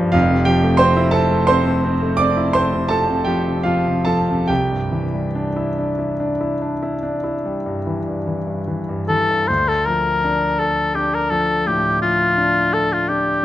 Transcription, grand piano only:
0.00 0.10 C2 medium
0.00 0.17 G2 medium
0.00 0.17 F3 medium
0.00 0.17 G3 medium
0.00 0.12 F4 medium
0.00 0.16 G4 medium
0.12 4.44 F1 medium
0.12 4.45 F2 medium
0.12 0.44 F4 medium
0.12 0.46 F5 loud
0.31 0.57 C3 medium
0.45 0.74 F3 medium
0.45 0.77 G4 medium
0.45 0.79 G5 loud
0.64 0.90 A3 medium
0.77 1.07 C4 medium
0.77 1.11 C5 medium
0.77 1.12 C6 loud
0.97 1.24 E4 medium
1.11 1.41 C4 medium
1.11 1.45 A4 medium
1.11 1.47 A5 loud
1.31 1.59 A3 medium
1.47 1.76 C4 medium
1.47 2.15 C5 medium
1.47 2.18 C6 loud
1.67 1.94 A3 medium
1.84 2.12 C4 medium
2.02 2.30 A3 medium
2.17 2.48 C4 medium
2.17 2.52 D5 medium
2.17 2.54 D6 loud
2.37 2.66 E4 medium
2.53 2.84 A3 medium
2.53 2.88 C5 medium
2.53 2.90 C6 loud
2.73 3.02 C3 soft
2.89 3.20 F3 medium
2.89 3.24 A4 medium
2.89 3.26 A5 loud
3.09 3.38 C3 soft
3.24 3.57 F3 soft
3.24 3.62 G4 medium
3.24 3.64 G5 medium
3.46 3.78 C3 soft
3.63 3.98 F3 soft
3.63 4.03 F4 medium
3.63 4.05 F5 medium
3.86 4.19 C3 soft
4.05 4.41 F3 soft
4.05 4.46 A4 medium
4.05 4.48 A5 medium
4.29 4.50 C3 soft
4.48 9.45 C2 medium
4.48 9.03 G4 medium
4.48 9.07 G5 medium
4.71 5.05 G2 soft
4.92 5.26 E3 soft
5.14 5.47 G3 soft
5.35 5.69 D4 medium
5.56 5.90 E4 soft
5.78 6.11 D4 soft
5.99 6.32 E4 soft
6.20 6.53 D4 medium
6.41 6.73 E4 soft
6.62 6.94 D4 medium
6.83 7.15 E4 soft
7.03 7.35 D4 medium
7.24 7.56 E4 soft
7.45 7.77 G3 soft
7.66 7.98 G2 soft
7.87 8.18 E3 soft
8.07 8.38 G2 soft
8.27 8.58 E3 soft
8.47 8.79 G2 soft
8.68 9.00 E3 soft
8.89 9.22 G2 soft
9.10 9.42 E3 soft
9.31 9.49 G2 soft
9.50 11.63 D2 medium
9.88 10.45 F3 soft
10.24 10.81 D4 medium
10.60 11.17 A4 medium
10.96 11.52 D4 soft
11.32 11.88 F3 soft
11.67 12.23 A2 soft
12.02 12.59 F3 soft
12.37 12.94 D4 soft
12.73 13.28 A4 soft
13.09 13.44 D4 soft

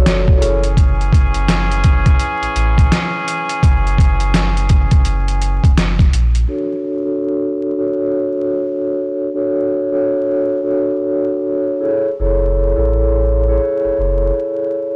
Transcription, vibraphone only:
0.00 0.41 F#4 medium
0.00 0.37 A4 medium
0.00 0.38 C#5 loud
0.00 0.41 D5 loud
0.38 0.63 E4 medium
0.38 0.63 G#4 medium
0.38 0.63 A4 medium
0.38 0.64 C#5 loud
6.48 7.00 D4 medium
6.48 7.01 F#4 medium
6.48 7.01 A4 medium
6.48 7.01 C#5 medium
7.05 7.70 D4 medium
7.05 7.70 F#4 medium
7.05 7.70 A4 medium
7.05 7.70 C#5 medium
7.77 9.24 D4 medium
7.77 9.24 F#4 medium
7.77 9.24 A4 medium
7.77 9.25 C#5 loud
9.34 9.86 D4 medium
9.34 9.87 F#4 medium
9.34 9.87 A4 medium
9.34 9.87 C#5 loud
9.91 10.56 D4 medium
9.91 10.56 F#4 medium
9.91 10.56 A4 medium
9.91 10.57 C#5 loud
10.63 11.84 D4 medium
10.63 11.84 F#4 medium
10.63 11.80 A4 medium
10.63 11.81 C#5 medium
11.81 12.06 E4 medium
11.81 12.06 G#4 medium
11.81 12.06 A4 medium
11.81 12.07 C#5 medium
12.20 12.72 E4 medium
12.20 12.72 G#4 medium
12.20 12.73 A4 medium
12.20 12.73 C#5 loud
12.76 13.41 E4 medium
12.76 13.41 G#4 medium
12.76 13.42 A4 medium
12.76 13.42 C#5 loud
13.48 14.95 E4 medium
13.48 14.96 G#4 medium
13.48 14.96 A4 medium
13.48 14.96 C#5 loud

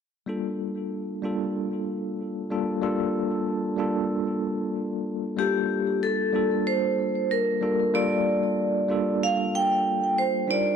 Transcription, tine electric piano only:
0.26 1.19 G3 medium
0.26 1.20 A#3 medium
0.26 1.20 D4 medium
0.26 1.21 F4 medium
0.26 1.21 A4 medium
1.22 2.47 G3 medium
1.22 2.47 A#3 medium
1.22 2.48 D4 medium
1.22 2.48 F4 medium
1.22 2.49 A4 medium
2.50 2.79 G3 medium
2.50 2.79 A#3 medium
2.50 2.80 D4 medium
2.50 2.80 F4 medium
2.50 2.80 A4 medium
2.82 3.01 G3 medium
2.82 3.01 A#3 medium
2.82 3.01 D4 medium
2.82 3.01 F4 medium
2.82 3.02 A4 loud
3.77 5.34 G3 medium
3.77 5.34 A#3 medium
3.77 5.35 D4 medium
3.77 5.35 F4 medium
3.77 5.35 A4 medium
5.36 6.30 G3 medium
5.36 6.30 A#3 medium
5.36 6.31 D4 medium
5.36 6.31 F4 medium
5.36 6.31 A4 medium
6.32 7.57 G3 medium
6.32 7.58 A#3 medium
6.32 7.58 D4 medium
6.32 7.59 F4 medium
6.32 7.59 A4 medium
7.61 7.90 G3 medium
7.61 7.90 A#3 medium
7.61 7.91 D4 medium
7.61 7.91 F4 medium
7.61 7.91 A4 medium
7.94 8.12 G3 medium
7.94 8.12 A#3 medium
7.94 8.13 D4 medium
7.94 8.13 F4 medium
7.94 8.13 A4 loud
8.88 10.45 G3 medium
8.88 10.45 A#3 medium
8.88 10.46 D4 medium
8.88 10.46 F4 medium
8.88 10.46 A4 medium
10.47 10.75 G3 medium
10.47 10.75 D4 medium
10.47 10.75 D#4 medium
10.47 10.75 F4 medium
10.47 10.75 A#4 medium

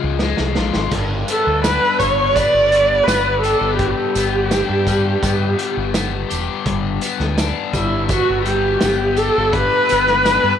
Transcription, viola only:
1.29 1.62 A4 medium
1.65 2.00 B4 loud
1.98 2.36 C#5 loud
2.35 3.05 D5 loud
3.03 3.39 B4 loud
3.40 3.75 A4 medium
3.75 3.87 G4 medium
3.85 3.91 F#4 medium
3.85 6.29 G4 medium
7.75 8.08 E4 medium
8.11 8.44 F#4 medium
8.45 9.18 G4 medium
9.17 9.54 A4 loud
9.53 10.59 B4 loud

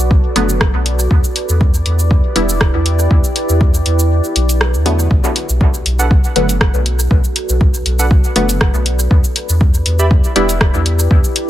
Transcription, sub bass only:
0.00 0.21 B1 medium
0.36 0.71 F#1 medium
0.74 1.08 B1 medium
1.11 1.22 E2 loud
1.49 1.83 E2 medium
1.86 2.21 E2 medium
2.36 2.71 E1 loud
2.74 3.08 E2 medium
3.11 3.22 E2 loud
3.49 3.83 E2 medium
3.86 4.21 E2 medium
4.36 4.76 B1 medium
4.74 5.08 E2 medium
5.11 5.22 B1 loud
5.49 5.83 B1 medium
5.86 6.21 B1 medium
6.36 6.71 F#1 loud
6.74 7.08 B1 medium
7.11 7.22 B1 loud
7.49 7.83 B1 medium
7.86 8.21 B1 medium
8.36 8.71 F#1 loud
8.74 9.08 B1 medium
9.11 9.22 E2 loud
9.49 9.83 E2 medium
9.86 10.21 E2 medium
10.36 10.71 E1 loud
10.74 11.08 E2 medium
11.11 11.22 E2 loud

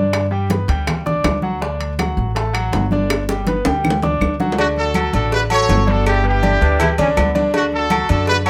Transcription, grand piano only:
0.00 0.25 D3 medium
0.00 0.25 D4 medium
0.00 0.25 D5 medium
0.31 0.47 G3 medium
0.31 0.47 G4 medium
0.31 0.47 G5 medium
0.50 0.66 B3 medium
0.50 0.66 B4 medium
0.50 0.66 B5 medium
0.70 1.00 G3 medium
0.70 1.00 G4 medium
0.70 1.00 G5 medium
1.06 1.37 D4 medium
1.06 1.37 D5 medium
1.06 1.37 D6 medium
1.43 1.58 F#3 medium
1.43 1.58 F#4 medium
1.43 1.59 F#5 medium
1.61 1.92 D3 medium
1.61 1.92 D4 medium
1.61 1.92 D5 medium
1.99 2.29 F#3 medium
1.99 2.30 F#4 medium
1.99 2.30 F#5 medium
2.35 2.51 A3 medium
2.35 2.51 A4 medium
2.35 2.51 A5 medium
2.53 2.84 F#3 medium
2.53 2.85 F#4 medium
2.53 2.85 F#5 medium
2.92 3.22 D3 medium
2.92 3.22 D4 medium
2.92 3.23 D5 medium
3.29 3.44 G3 medium
3.29 3.44 G4 medium
3.29 3.44 G5 medium
3.47 3.63 B3 medium
3.47 3.63 B4 medium
3.47 3.63 B5 medium
3.66 3.96 G3 medium
3.66 3.96 G4 medium
3.66 3.97 G5 medium
4.03 4.33 D4 medium
4.03 4.34 D5 medium
4.03 4.34 D6 medium
4.40 4.55 F#3 medium
4.40 4.55 F#4 medium
4.40 4.56 F#5 medium
4.58 4.89 D3 medium
4.58 4.89 D4 medium
4.58 4.89 D5 medium
4.95 5.11 F#3 medium
4.95 5.11 F#4 medium
4.95 5.11 A4 medium
5.13 5.44 D3 medium
5.13 5.44 D4 medium
5.13 5.44 D5 medium
5.51 5.81 F#3 medium
5.51 5.81 F#4 medium
5.51 5.81 A4 medium
5.87 6.18 D3 loud
5.87 6.18 D4 medium
5.87 6.18 D5 loud
6.24 6.39 G3 medium
6.24 6.40 G4 medium
6.24 6.40 B4 medium
6.43 6.58 D3 medium
6.43 6.58 D4 medium
6.43 6.58 D5 medium
6.61 6.92 G3 medium
6.61 6.92 G4 medium
6.61 6.92 B4 medium
6.98 7.29 D3 loud
6.98 7.29 D4 loud
6.98 7.29 D5 loud
7.35 7.50 D3 medium
7.35 7.51 D4 medium
7.35 7.50 D5 medium
7.53 7.84 D3 medium
7.53 7.84 D4 medium
7.53 7.84 D5 medium
7.91 8.06 F#3 medium
7.91 8.06 F#4 medium
7.91 8.06 A4 medium
8.09 8.40 D3 medium
8.09 8.40 D4 medium
8.09 8.40 D5 medium
8.46 8.50 F#3 medium
8.46 8.50 F#4 loud
8.46 8.50 A4 medium

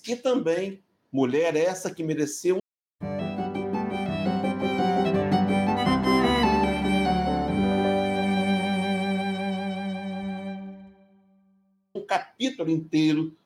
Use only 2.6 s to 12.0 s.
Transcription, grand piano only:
3.02 3.20 G2 soft
3.20 3.36 G3 soft
3.20 3.37 B3 soft
3.20 3.37 G4 soft
3.38 3.54 G3 soft
3.38 3.54 B3 soft
3.38 3.55 G4 soft
3.55 3.71 G3 soft
3.55 3.72 B3 soft
3.55 3.72 G4 soft
3.73 3.89 G3 soft
3.73 3.90 B3 soft
3.73 3.90 G4 soft
3.91 4.07 G3 soft
3.91 4.07 B3 soft
3.91 4.08 G4 soft
4.08 4.26 G2 medium
4.26 4.42 G3 soft
4.26 4.42 C4 soft
4.26 4.42 G4 soft
4.43 4.59 G3 soft
4.43 4.60 C4 soft
4.43 4.60 G4 soft
4.62 4.77 G3 soft
4.62 4.77 C4 soft
4.62 4.78 G4 soft
4.79 4.95 G3 soft
4.79 4.95 C4 soft
4.79 4.95 G4 medium
4.96 5.12 G3 medium
4.96 5.12 C4 soft
4.96 5.12 G4 medium
5.14 5.31 G2 medium
5.31 5.48 G3 soft
5.31 5.48 B3 soft
5.31 5.48 G4 medium
5.49 5.66 G3 medium
5.49 5.66 B3 medium
5.49 5.66 G4 medium
5.68 5.85 G3 medium
5.68 5.85 B3 medium
5.68 5.85 G4 medium
5.86 6.04 C2 medium
6.05 6.22 G3 medium
6.05 6.23 E4 medium
6.05 6.23 G4 medium
6.24 6.43 D2 medium
6.44 6.62 G3 medium
6.44 6.62 D4 soft
6.44 6.62 G4 medium
6.63 6.82 G3 medium
6.63 6.82 D4 medium
6.63 6.82 G4 medium
6.84 7.03 G3 soft
6.84 7.04 D4 soft
6.84 7.04 G4 soft
7.06 7.27 D2 medium
7.27 7.47 C4 soft
7.27 7.47 D4 soft
7.27 7.48 A4 soft
7.50 10.46 G2 medium
7.57 10.54 G3 medium
7.64 10.60 B3 medium
7.71 10.68 D4 medium
7.78 10.74 G4 medium
7.85 10.81 D5 medium

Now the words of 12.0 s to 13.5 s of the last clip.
um capítulo inteiro